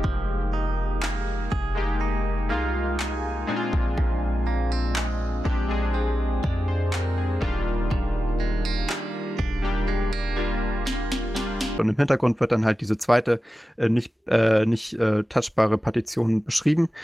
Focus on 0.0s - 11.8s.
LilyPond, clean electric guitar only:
\new Staff \with { instrumentName = "Clean electric guitar" } { \time 4/4 \key ees \major \tempo 4 = 61 f8 ees'8 bes8 aes'8 ees'8 bes8 ees'8 bes,8 | bes,8 bes16 c'16 aes8 d'8 c'8 aes8 c'8 ees8 | ees8 aes16 bes16 g8 d'8 aes16 bes16 g8 bes8 g8 | }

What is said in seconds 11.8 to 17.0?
Und im Hintergrund wird dann halt diese zweite, äh, nicht, äh, nicht äh, touchbare Partition beschrieben.